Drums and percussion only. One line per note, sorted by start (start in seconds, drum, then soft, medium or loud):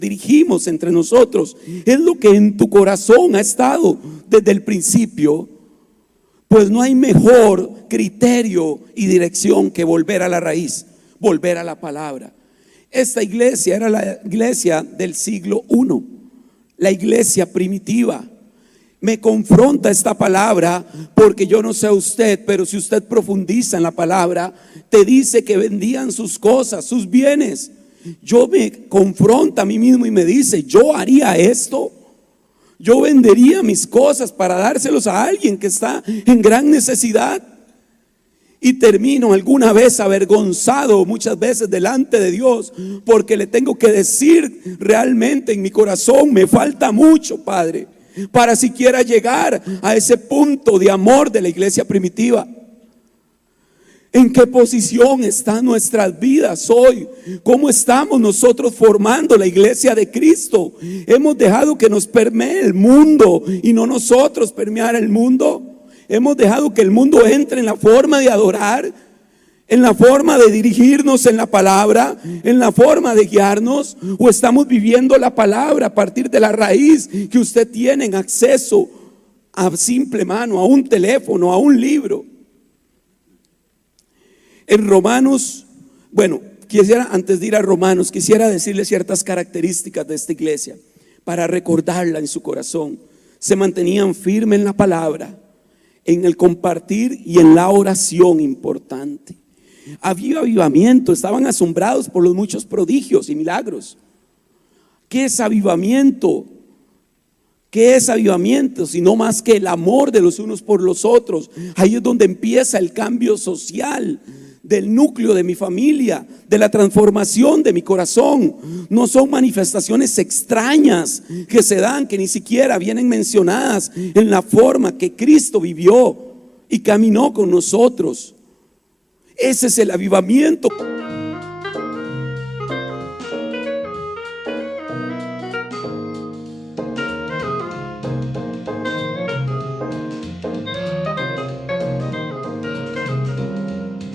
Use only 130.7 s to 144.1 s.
130.79 closed hi-hat soft
130.98 open hi-hat soft
131.10 open hi-hat soft
131.42 closed hi-hat soft
131.61 open hi-hat soft
131.73 closed hi-hat soft
131.92 open hi-hat soft
132.05 open hi-hat soft
132.36 open hi-hat soft
132.68 closed hi-hat soft
132.88 open hi-hat soft
133.01 open hi-hat soft
133.19 snare medium
133.19 ride medium
133.51 open hi-hat soft
133.63 closed hi-hat soft
133.94 open hi-hat soft
134.25 closed hi-hat soft
134.45 open hi-hat soft
134.57 open hi-hat soft
134.88 open hi-hat soft
135.20 closed hi-hat soft
135.39 open hi-hat soft
135.51 closed hi-hat soft
135.71 snare medium
135.71 ride medium
136.14 closed hi-hat soft
136.33 open hi-hat soft
136.46 open hi-hat soft
136.77 ride soft
136.96 snare medium
136.96 ride medium
137.08 hi-hat pedal medium
137.28 ride soft
137.39 hi-hat pedal soft
137.39 ride medium
137.59 ride soft
137.71 ride medium
138.03 hi-hat pedal medium
138.03 ride medium
138.22 ride soft
138.34 ride medium
138.53 ride soft
138.66 ride soft
138.85 snare medium
138.85 ride medium
138.97 hi-hat pedal medium
139.29 hi-hat pedal medium
139.29 ride medium
139.47 ride soft
139.60 ride soft
139.92 hi-hat pedal medium
139.92 ride medium
140.11 snare soft
140.11 ride soft
140.23 hi-hat pedal soft
140.23 ride medium
140.42 ride soft
140.54 ride soft
140.74 kick medium
140.74 crash medium
140.85 hi-hat pedal soft
141.05 ride soft
141.17 hi-hat pedal soft
141.17 ride medium
141.36 snare soft
141.36 ride soft
141.48 ride medium
141.80 hi-hat pedal medium
141.80 ride medium
142.00 snare soft
142.00 ride soft
142.12 ride soft
142.43 ride medium
142.63 kick medium
142.63 crash medium
142.74 hi-hat pedal medium
142.85 snare soft
142.93 snare soft
142.93 ride soft
143.06 hi-hat pedal medium
143.06 ride medium
143.25 snare soft
143.25 ride soft
143.37 ride medium
143.56 ride soft
143.68 ride medium
144.01 hi-hat pedal medium
144.01 ride medium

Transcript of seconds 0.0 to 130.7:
dirigimos entre nosotros, es lo que en tu corazón ha estado desde el principio. Pues no hay mejor criterio y dirección que volver a la raíz volver a la palabra. Esta iglesia era la iglesia del siglo I, la iglesia primitiva. Me confronta esta palabra porque yo no sé usted, pero si usted profundiza en la palabra, te dice que vendían sus cosas, sus bienes. Yo me confronta a mí mismo y me dice, yo haría esto. Yo vendería mis cosas para dárselos a alguien que está en gran necesidad y termino alguna vez avergonzado muchas veces delante de Dios porque le tengo que decir realmente en mi corazón, me falta mucho, Padre. para siquiera llegar a ese punto de amor de la iglesia primitiva. ¿En qué posición están nuestras vidas hoy? ¿Cómo estamos nosotros formando la iglesia de Cristo? ¿Hemos dejado que nos permee el mundo y no nosotros permear el mundo? ¿Hemos dejado que el mundo entre en la forma de adorar? ¿En la forma de dirigirnos en la palabra? ¿En la forma de guiarnos? ¿O estamos viviendo la palabra a partir de la raíz que usted tiene en acceso a simple mano, a un teléfono, a un libro? En Romanos, bueno, quisiera, antes de ir a Romanos, quisiera decirle ciertas características de esta iglesia para recordarla en su corazón. Se mantenían firmes en la palabra, en el compartir y en la oración importante. Había avivamiento, estaban asombrados por los muchos prodigios y milagros. ¿Qué es avivamiento? ¿Qué es avivamiento? Sino más que el amor de los unos por los otros. Ahí es donde empieza el cambio social del núcleo de mi familia, de la transformación de mi corazón. No son manifestaciones extrañas que se dan, que ni siquiera vienen mencionadas en la forma que Cristo vivió y caminó con nosotros. Ese es el avivamiento